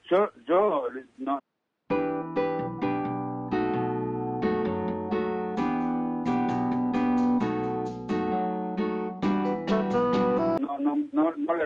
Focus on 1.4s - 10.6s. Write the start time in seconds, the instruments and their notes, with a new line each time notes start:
1.90 upright bass E2, nylon-string guitar E3 D4 G4 B4
2.36 nylon-string guitar D4 G4 B4
2.59 upright bass B1
2.81 upright bass B1, nylon-string guitar B2 D4 G4 B4
3.05 upright bass B1
3.51 nylon-string guitar A3 D#4 F#4
3.73 upright bass B1, nylon-string guitar B2
4.42 upright bass F#2, nylon-string guitar A3 D#4 F#4
4.65 upright bass F#2, nylon-string guitar F#3
4.88 upright bass F#2
5.11 nylon-string guitar A3 D#4 F#4
5.57 upright bass E2, nylon-string guitar E3 B3 D4 G4, shaker
5.80 shaker
6.25 upright bass B1, nylon-string guitar B3 D4 G4, shaker
6.48 upright bass B1, nylon-string guitar B2, shaker
6.71 upright bass B1, shaker
6.93 nylon-string guitar B3 D4 G4, shaker
7.17 shaker
7.40 upright bass B1, nylon-string guitar B2 A3 D#4 F#4, shaker
7.63 shaker
7.86 shaker
8.09 upright bass F#2, nylon-string guitar A3 D#4 F#4, shaker
8.31 nylon-string guitar F#3
8.77 nylon-string guitar A3 D#4 F#4
9.22 upright bass E2, nylon-string guitar E3 G3 D4 F#4, kick, closed hi-hat, shaker
9.45 vibraphone B4, closed hi-hat, shaker
9.68 nylon-string guitar G3 D4 F#4, tenor saxophone A3, cross-stick, closed hi-hat, shaker
9.90 upright bass B1, tenor saxophone B3, kick, closed hi-hat, shaker
10.13 upright bass B1, nylon-string guitar B2 G3 D4 F#4, kick, cross-stick, closed hi-hat, shaker
10.36 upright bass B1, tenor saxophone E4, closed hi-hat, shaker